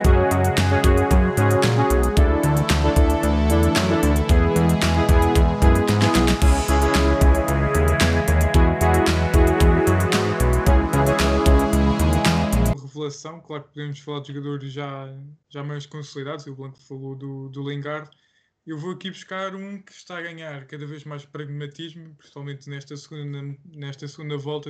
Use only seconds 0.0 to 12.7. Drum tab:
CC |----------------|----------------|----------------|x---------------|
HH |x-xxx-xxx-xxx-xx|x-xxx-xxx-xxx-xx|x-xxx-xxx-xxx-xx|x-xxx-xxx-xxx-xx|
CP |----------------|----x-------x---|----x-----------|----x-------x---|
SD |----o-------o---|----o-------o---|----o-------oooo|----o-------o---|
BD |o-----o-o-------|o-----o---------|o-----o-o-o-----|o-----o---------|

CC |----------------|----------------|
HH |x-xxx-xxx-xxx-xx|x-xxx-xxx-xxx-xx|
CP |----x-------x---|----x-------x---|
SD |----o-------o---|----o-------o---|
BD |o-----o-o-------|o-----o---------|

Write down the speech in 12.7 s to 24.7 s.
revelação, claro que podemos falar de jogadores já, já mais consolidados, o Blanco falou do, do Lingard, eu vou aqui buscar um que está a ganhar cada vez mais pragmatismo, principalmente nesta segunda, nesta segunda volta